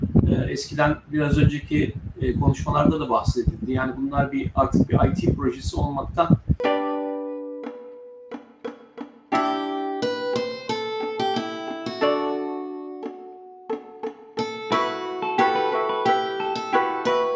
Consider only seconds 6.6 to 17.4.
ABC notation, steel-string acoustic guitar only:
X:1
M:4/4
L:1/16
Q:1/4=89
K:Dmix
V:1 name="Steel-string acoustic guitar"
B8- B2 z6 | G4 B2 c2 A3 G E3 F- | F12 z2 A2 | F4 A4 G3 A3 B2 |]